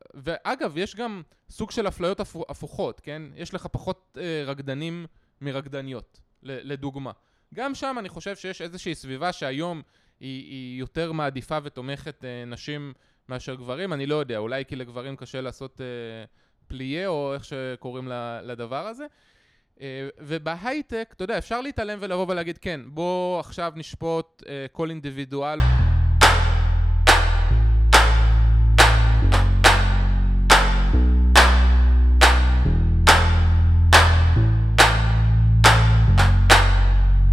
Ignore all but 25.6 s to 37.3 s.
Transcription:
Already playing: analog synth bass B1
25.79 analog synth bass E1
26.22 clap
27.08 clap
27.51 analog synth bass A1
27.94 clap
28.79 clap
29.22 analog synth bass F#1
29.33 clap
29.65 clap
30.51 clap
30.93 analog synth bass B1
31.36 clap
32.22 clap
32.65 analog synth bass E1
33.08 clap
33.94 clap
34.36 analog synth bass A1
34.79 clap
35.65 clap
36.08 analog synth bass F#1
36.18 clap
36.51 clap

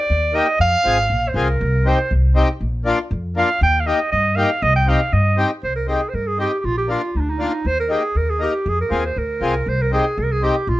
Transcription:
Already playing: clarinet D5
0.10 upright bass D#2
0.33 accordion A#3 D#4 G4, clarinet D#5
0.59 upright bass F2, clarinet F5
0.84 upright bass G#1, accordion C4 F4 G#4
1.10 upright bass A#1
1.29 clarinet C5
1.34 upright bass C2, accordion C4 F4 G#4, clarinet A#4
1.61 upright bass C2
1.85 accordion C4 D#4 G4
1.89 clarinet C5
2.11 upright bass C2
2.35 accordion C4 D#4 G4
2.61 upright bass A#1
2.85 accordion A#3 D4 F4
3.11 upright bass F2
3.36 accordion A#3 D4 F4, clarinet F5
3.61 upright bass D#2, clarinet G5
3.80 clarinet F5
3.86 accordion A#3 D#4 G4, clarinet D#5
4.12 upright bass G2, clarinet D#5
4.36 accordion A#3 D#4 G4, clarinet F5
4.62 upright bass C2, clarinet D#5
4.76 clarinet G5
4.87 accordion C4 D#4 G4, clarinet F5
5.13 upright bass G2, clarinet D#5
5.37 accordion C4 D#4 G4
5.63 upright bass C2, clarinet C5
5.76 clarinet A#4
5.87 accordion C4 D#4 G4, clarinet G#4
6.10 clarinet C5
6.14 upright bass G2, clarinet A#4
6.28 clarinet G#4
6.38 accordion C4 D#4 G4, clarinet G4
6.60 upright bass A#1, clarinet G4
6.66 clarinet F4
6.78 clarinet G4
6.88 accordion A#3 D4 F4, clarinet F4
7.15 upright bass D2, clarinet D#4
7.21 clarinet D4
7.30 clarinet D#4
7.39 accordion A#3 D4 F4
7.65 upright bass D#2, clarinet C5
7.80 clarinet A#4
7.89 accordion A#3 D#4 G4, clarinet G#4
8.15 upright bass D#2, clarinet A#4
8.30 clarinet G#4
8.39 accordion A#3 D#4 A#4, clarinet G4
8.66 upright bass F2, clarinet G#4
8.81 clarinet A#4
8.90 upright bass D#2, accordion C4 F4 G#4
9.06 clarinet C5
9.16 upright bass D2, clarinet A#4
9.41 upright bass C2, accordion C4 F4 G#4
9.66 upright bass C2, clarinet C5
9.82 clarinet A#4
9.91 accordion C4 D#4 G4, clarinet G#4
10.18 upright bass C2, clarinet A#4
10.32 clarinet G#4
10.42 accordion C4 D#4 G4, clarinet G4
10.67 upright bass A#1, clarinet F4

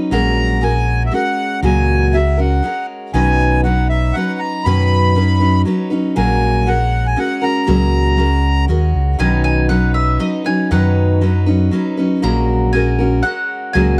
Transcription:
Already playing: steel-string acoustic guitar F#3 C#4 D#4 B4
0.11 fingered electric bass A#1, steel-string acoustic guitar A#2 F#3 G#3 C#4 F#4 A#4, accordion A#5
0.61 steel-string acoustic guitar G#3 C#4 F#4 A#4, accordion G#5
1.06 accordion E5
1.11 steel-string acoustic guitar G#3 C#4 F#4 A#4, accordion F#5
1.63 fingered electric bass C#2, steel-string acoustic guitar A#2 F#3 G#3 C#4 F#4 A#4, accordion G#5
2.13 steel-string acoustic guitar G#3 C#4 F#4 A#4, accordion E5
2.37 steel-string acoustic guitar G#3 C#4 F#4 A#4, accordion F#5
2.63 steel-string acoustic guitar G#3 C#4 F#4 A#4
3.14 fingered electric bass B1, steel-string acoustic guitar B2 D#3 F#3 C#4 D#4 B4, accordion G#5
3.64 steel-string acoustic guitar F#3 C#4 D#4 B4, accordion F#5
3.89 accordion E5
4.13 steel-string acoustic guitar F#3 C#4, accordion F#5
4.17 steel-string acoustic guitar D#4 B4
4.39 accordion A#5
4.64 fingered electric bass F#2, steel-string acoustic guitar B2 D#3 F#3 C#4 D#4 B4, accordion B5
5.15 steel-string acoustic guitar F#3 C#4 D#4 B4
5.40 steel-string acoustic guitar F#3 C#4 D#4 B4
5.65 steel-string acoustic guitar F#3 C#4 D#4 B4
5.90 steel-string acoustic guitar F#3 C#4 D#4 B4
6.16 fingered electric bass A#1, steel-string acoustic guitar A#2 F#3 G#3 C#4 F#4 A#4, accordion G#5
6.66 steel-string acoustic guitar G#3 C#4 F#4 A#4, accordion F#5
7.06 accordion G#5
7.16 steel-string acoustic guitar G#3 C#4 F#4 A#4, accordion F#5
7.42 steel-string acoustic guitar G#3 C#4 F#4 A#4, accordion A#5
7.67 fingered electric bass C#2, steel-string acoustic guitar A#2 F#3 G#3 C#4 F#4 A#4
8.17 steel-string acoustic guitar G#3 C#4 F#4 A#4
8.68 fingered electric bass D#2, steel-string acoustic guitar G#3 C#4 F#4 A#4
8.94 fingered electric bass C#2
9.19 fingered electric bass B1, steel-string acoustic guitar B2 D#3 F#3 C#4 D#4 B4, mandolin G#5
9.44 mandolin G#5
9.69 steel-string acoustic guitar F#3 C#4 D#4 B4, mandolin F#5
9.94 mandolin E5
10.19 steel-string acoustic guitar F#3 C#4 D#4 B4, mandolin D#5
10.44 steel-string acoustic guitar F#3 C#4 D#4 B4, mandolin G#5
10.71 fingered electric bass F#2, steel-string acoustic guitar B2 D#3 F#3 C#4 D#4 B4, mandolin F#5
11.21 steel-string acoustic guitar F#3 C#4 D#4 B4
11.46 steel-string acoustic guitar F#3 C#4 D#4 B4
11.71 steel-string acoustic guitar F#3 C#4 D#4 B4
11.97 steel-string acoustic guitar F#3 C#4 D#4 B4
12.22 fingered electric bass A#1, steel-string acoustic guitar A#2 F#3 G#3 C#4 F#4 A#4, mandolin A#5
12.73 steel-string acoustic guitar G#3 C#4 F#4 A#4, mandolin G#5
12.99 steel-string acoustic guitar G#3 C#4 F#4 A#4
13.23 steel-string acoustic guitar G#3 C#4 F#4 A#4, mandolin F#5
13.73 fingered electric bass C#2, steel-string acoustic guitar A#2 F#3 G#3 C#4 F#4 A#4, mandolin G#5

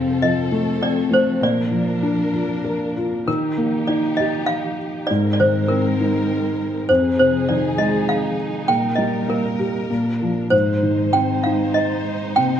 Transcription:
Already playing: felt piano F2 C3, string section F3 C4 A4, toy piano F5
0.22 felt piano F3, toy piano D#5
0.52 felt piano A3
0.82 felt piano C4, toy piano D5
1.11 felt piano A3, toy piano C5
1.41 felt piano A#2, string section D4 A#4, toy piano D5
1.72 felt piano F3
2.03 felt piano D4
2.33 felt piano F4
2.64 felt piano A#4
2.97 felt piano F4
3.28 felt piano D#3, string section F3 D#4 G4, toy piano A#4
3.58 felt piano A#3
3.87 felt piano D#4, toy piano D5
4.17 felt piano G4, toy piano D#5
4.46 toy piano F5
5.07 felt piano G#2, toy piano D5
5.11 string section G#3 C4 A#4
5.33 toy piano D5
5.40 felt piano D#3, toy piano C5
5.68 felt piano C4, toy piano A#4
6.00 felt piano D#4
6.89 felt piano F2, string section F3 D#4 G#4, toy piano C5
7.19 felt piano C3, toy piano C5
7.49 felt piano D#3, toy piano D5
7.78 felt piano G#3, toy piano D#5
8.09 toy piano F5
8.68 felt piano A#2, string section A#2 G3 A#4, toy piano G5
8.95 felt piano G3, toy piano D#5
9.28 felt piano A#3, toy piano A#4
9.59 felt piano G4
9.90 felt piano A#2, string section F3 D4
10.22 felt piano F3
10.50 felt piano G#2, string section G#3 D#4 C5, toy piano C5
10.83 felt piano D#3
11.13 felt piano C4, toy piano G5
11.44 felt piano D#4, toy piano F5
11.74 toy piano D#5
12.36 felt piano C3, string section A#3, toy piano G5

